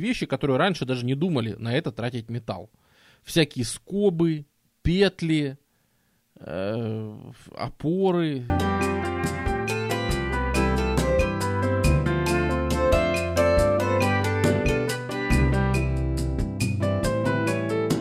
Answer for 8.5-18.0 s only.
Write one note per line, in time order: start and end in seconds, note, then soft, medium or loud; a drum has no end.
8.50 9.40 F2 medium
8.58 8.96 G3 medium
8.58 8.79 G3 soft
8.58 8.80 B3 soft
8.58 9.63 C4 medium
8.58 8.80 G4 medium
8.58 9.71 G4 medium
8.58 8.96 G4 medium
8.58 high conga soft
8.58 maracas soft
8.79 9.01 F3 medium
8.79 9.01 G3 medium
8.79 9.02 C4 medium
8.79 9.00 G4 medium
8.79 high conga soft
8.79 claves medium
8.79 maracas medium
9.01 9.23 G3 soft
9.01 9.24 C4 soft
9.01 9.38 F4 medium
9.01 9.23 G4 soft
9.01 9.39 F5 medium
9.01 high conga soft
9.01 maracas soft
9.23 9.65 F3 medium
9.23 9.65 G3 medium
9.23 9.66 C4 medium
9.23 9.66 G4 medium
9.23 high conga medium
9.23 maracas medium
9.46 10.07 A2 medium
9.46 9.81 G4 medium
9.46 9.82 G5 medium
9.46 high conga soft
9.46 maracas soft
9.67 9.88 F4 medium
9.67 9.89 A4 medium
9.67 muted steel-string acoustic guitar stroke medium
9.67 high conga soft
9.67 claves medium
9.67 maracas medium
9.88 10.09 G3 soft
9.88 10.10 C4 soft
9.88 10.25 F4 medium
9.88 10.50 G4 medium
9.88 10.10 G4 soft
9.88 10.56 B4 medium
9.88 10.25 F5 medium
9.88 high conga soft
9.88 maracas soft
10.09 11.12 C2 medium
10.09 10.31 F3 medium
10.09 10.31 G3 medium
10.09 10.31 C4 medium
10.09 10.30 G4 medium
10.09 high conga soft
10.09 maracas medium
10.31 10.54 G3 soft
10.31 10.50 B3 medium
10.31 10.53 C4 soft
10.31 10.53 G4 soft
10.31 10.51 B4 medium
10.31 maracas soft
10.54 10.75 C3 medium
10.54 10.75 E3 medium
10.54 10.90 G3 medium
10.54 10.75 G3 medium
10.54 10.74 B3 medium
10.54 10.74 E4 medium
10.54 10.73 E4 medium
10.54 10.90 G4 medium
10.54 10.75 A4 medium
10.54 high conga soft
10.54 claves medium
10.54 maracas medium
10.74 10.96 G3 soft
10.74 10.96 B3 soft
10.74 10.96 E4 medium
10.74 10.97 F4 medium
10.74 10.97 A4 medium
10.74 high conga soft
10.74 maracas soft
10.97 11.38 C3 medium
10.97 11.39 E3 medium
10.97 11.39 G3 medium
10.97 11.39 E4 medium
10.97 11.18 G4 medium
10.97 11.33 C5 medium
10.97 11.21 C5 medium
10.97 high conga medium
10.97 maracas medium
11.18 11.80 G2 medium
11.18 12.02 E4 medium
11.18 12.02 G4 medium
11.18 high conga soft
11.18 claves medium
11.18 maracas soft
11.40 11.58 B3 medium
11.40 11.58 B4 medium
11.40 muted steel-string acoustic guitar stroke medium
11.40 high conga soft
11.40 maracas medium
11.62 11.84 G3 soft
11.62 11.84 B3 soft
11.62 11.98 C4 medium
11.62 11.83 E4 soft
11.62 11.98 C5 medium
11.62 high conga soft
11.62 maracas soft
11.84 12.86 D2 medium
11.84 12.05 C3 medium
11.84 12.05 E3 medium
11.84 12.06 G3 medium
11.84 12.06 B3 medium
11.84 12.05 E4 medium
11.84 high conga medium
11.84 claves medium
11.84 maracas medium
12.06 12.41 F3 medium
12.06 12.28 G3 soft
12.06 12.28 B3 soft
12.06 12.27 E4 soft
12.06 12.41 F4 medium
12.06 high conga soft
12.06 maracas soft
12.26 12.48 D3 medium
12.26 12.49 A3 medium
12.26 12.49 C4 medium
12.26 12.69 F4 medium
12.26 12.67 A4 medium
12.26 high conga soft
12.26 claves medium
12.26 maracas medium
12.31 12.48 F4 medium
12.49 12.71 A3 soft
12.49 12.85 C4 medium
12.49 12.71 C4 soft
12.49 12.70 F4 soft
12.49 12.85 C5 medium
12.49 high conga soft
12.49 maracas soft
12.70 13.13 D3 medium
12.70 13.13 A3 medium
12.70 13.14 C4 medium
12.70 13.14 F4 medium
12.70 12.92 A4 medium
12.70 12.92 C5 loud
12.70 high conga medium
12.70 maracas medium
12.92 13.53 F2 medium
12.92 13.28 F4 medium
12.92 13.34 C5 medium
12.92 13.28 D5 medium
12.92 13.37 E5 medium
12.92 high conga soft
12.92 maracas soft
13.14 muted steel-string acoustic guitar stroke medium
13.14 high conga soft
13.14 claves medium
13.14 maracas medium
13.36 13.56 A3 soft
13.36 13.71 C4 medium
13.36 13.56 C4 soft
13.36 13.56 F4 soft
13.36 13.76 A4 medium
13.36 13.72 C5 medium
13.36 13.79 D5 loud
13.36 high conga soft
13.36 maracas soft
13.56 14.59 G2 medium
13.56 13.78 D3 medium
13.56 13.78 A3 medium
13.56 13.77 C4 medium
13.56 13.76 F4 medium
13.56 high conga soft
13.56 maracas medium
13.77 14.00 A3 soft
13.77 13.97 B3 medium
13.77 13.99 C4 soft
13.77 13.99 F4 medium
13.77 14.00 A4 medium
13.77 13.97 B4 medium
13.77 14.02 C5 medium
13.77 maracas soft
14.00 14.21 D3 medium
14.00 14.36 G3 medium
14.00 14.22 G3 medium
14.00 14.22 B3 medium
14.00 14.36 G4 medium
14.00 14.21 G4 medium
14.00 14.22 B4 medium
14.00 high conga soft
14.00 claves medium
14.00 maracas medium
14.22 14.43 G3 soft
14.22 14.44 B3 soft
14.22 14.63 D4 medium
14.22 14.43 G4 soft
14.22 14.67 A4 medium
14.22 high conga soft
14.22 maracas soft
14.44 14.86 D3 medium
14.44 14.86 G3 medium
14.44 14.87 B3 medium
14.44 14.80 D4 medium
14.44 14.87 G4 medium
14.44 14.80 D5 medium
14.44 high conga medium
14.44 maracas medium
14.65 15.26 B2 medium
14.65 14.87 F4 medium
14.65 14.89 A4 medium
14.65 high conga soft
14.65 claves medium
14.65 maracas soft
14.87 15.05 B3 medium
14.87 14.94 G4 medium
14.87 15.05 B4 medium
14.87 14.95 B4 medium
14.87 muted steel-string acoustic guitar stroke medium
14.87 high conga soft
14.87 maracas medium
15.09 15.29 G3 soft
15.09 15.31 B3 soft
15.09 15.45 D4 medium
15.09 15.30 G4 soft
15.09 15.50 G4 medium
15.09 15.51 B4 medium
15.09 15.45 D5 medium
15.09 high conga soft
15.09 maracas soft
15.30 16.33 C2 medium
15.30 15.51 D3 medium
15.30 15.51 G3 medium
15.30 15.52 B3 medium
15.30 15.50 G4 medium
15.30 high conga medium
15.30 claves medium
15.30 maracas medium
15.51 15.70 G3 medium
15.51 15.73 G3 soft
15.51 15.74 B3 soft
15.51 15.73 G4 soft
15.51 15.70 G4 medium
15.51 high conga soft
15.51 maracas soft
15.72 16.59 C3 medium
15.72 16.59 E3 medium
15.72 16.60 G3 medium
15.72 16.59 C4 medium
15.72 16.60 E4 medium
15.72 high conga soft
15.72 claves medium
15.72 maracas medium
15.96 high conga soft
15.96 maracas soft
16.17 high conga medium
16.17 maracas medium
16.38 17.00 G2 medium
16.38 high conga soft
16.38 maracas soft
16.60 muted steel-string acoustic guitar stroke medium
16.60 high conga soft
16.60 low conga medium
16.60 claves medium
16.60 maracas medium
16.80 17.01 E3 medium
16.80 17.02 G3 medium
16.80 17.03 C4 medium
16.80 17.02 E4 medium
16.80 17.04 D5 medium
16.80 high conga soft
16.80 maracas soft
17.02 18.01 A2 medium
17.02 17.24 E3 medium
17.02 17.25 G3 soft
17.02 17.24 C4 soft
17.02 17.23 E4 medium
17.02 17.25 C5 medium
17.02 high conga soft
17.02 maracas medium
17.24 17.44 E3 medium
17.24 17.45 G3 medium
17.24 17.46 C4 medium
17.24 17.46 E4 medium
17.24 17.47 B4 medium
17.24 high conga medium
17.24 maracas soft
17.45 18.01 E3 medium
17.45 18.01 G3 medium
17.45 18.01 C#4 medium
17.45 18.01 E4 medium
17.45 17.69 C#5 medium
17.45 high conga soft
17.45 claves medium
17.45 maracas medium
17.69 17.83 A4 medium
17.69 high conga soft
17.69 maracas soft
17.90 high conga medium
17.90 maracas medium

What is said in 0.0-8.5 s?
вещи, которые раньше даже не думали на это тратить металл. Всякие скобы, петли, э, опоры,